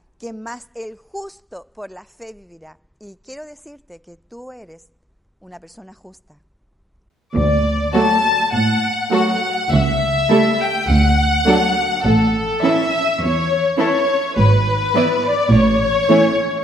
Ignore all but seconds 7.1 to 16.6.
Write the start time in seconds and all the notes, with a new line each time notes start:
7.34 D2 D5
7.94 F#3 A3 F#4 A4 A5
8.52 A2 F#5
9.11 F#3 A3 F#4 A4 F#5
9.71 C#2 E5
10.30 G3 A3 E4 A4
10.60 G5
10.89 D2 F#5
11.47 F#3 A3 D4 A4
12.05 A1 A2 A4
12.63 E3 C#4 E4 A4 E5
13.21 E2 C#5
13.78 E3 C#4 E4 A4 C#5
14.36 G#1 G#2 B4
14.95 E3 B3 E4 D5
15.24 D5
15.52 A1 A2 C#5
16.09 E3 A3 C#4 C#5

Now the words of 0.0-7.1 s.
que más el justo por la fe vivirá. Y quiero decirte que tú eres una persona justa.